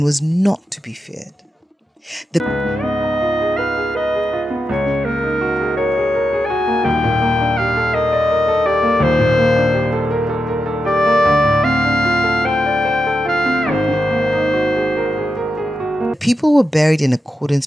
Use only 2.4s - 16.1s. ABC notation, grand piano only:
X:1
M:6/8
L:1/16
Q:3/8=54
K:F#
V:1 name="Grand piano"
C,, G,, B, D E G B G B G E B, | C,, C, A, D F G A G A G F A, | [K:Eb] [E,,,E,,] B,, B, D G =A B d B A G B, | [E,,,E,,] B,, B, D G =A B A B A G B, |
D,, =A,, C D F =A c d c A F C | [A,,,A,,] E, B, E _G A B A B A G B, |]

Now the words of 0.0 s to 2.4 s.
was not to be feared. The